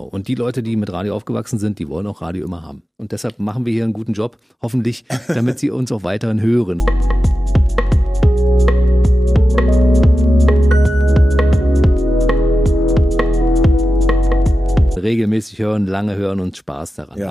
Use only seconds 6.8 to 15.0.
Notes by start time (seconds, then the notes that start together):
Already playing: F#1 E4 F#4 B4 C#5 E5 F#5 G#5
6.88 cross-stick
7.02 shaker
7.10 cross-stick
7.24 kick, shaker
7.47 shaker
7.55 kick
7.69 shaker
7.78 cross-stick
7.92 kick, shaker
8.15 shaker
8.23 B1 B3 G#4, kick
8.37 A3, shaker
8.60 shaker
8.68 cross-stick
8.77 D#5
9.05 kick, shaker
9.27 shaker
9.36 A4, kick
9.50 shaker
9.54 C#5, cross-stick
9.68 D#5
9.73 shaker
9.95 shaker
10.03 C#2 C#4, kick
10.10 E4 G#4
10.18 shaker
10.23 B4
10.40 shaker
10.48 G#4, cross-stick
10.63 shaker
10.71 F#6, cross-stick
10.85 kick, shaker
11.08 shaker
11.16 kick
11.31 shaker
11.39 cross-stick
11.53 kick, shaker
11.61 F#4
11.76 shaker
11.83 E1 E4, kick
11.98 shaker
12.13 F#5
12.21 shaker
12.28 G#4, cross-stick
12.37 G#5
12.66 kick, shaker
12.88 shaker
12.97 kick
13.11 shaker
13.19 cross-stick
13.34 shaker
13.41 E4
13.56 shaker
13.61 F#1 F#4 G#4, kick
13.74 B4
13.79 C#5 E5, shaker
14.01 shaker
14.09 cross-stick
14.23 F#5, shaker
14.32 cross-stick
14.46 kick, shaker
14.69 shaker
14.77 kick
14.91 shaker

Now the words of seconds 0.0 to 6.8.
Und die Leute, die mit Radio aufgewachsen sind, die wollen auch Radio immer haben. Und deshalb machen wir hier einen guten Job, hoffentlich, damit sie uns auch weiterhin hören,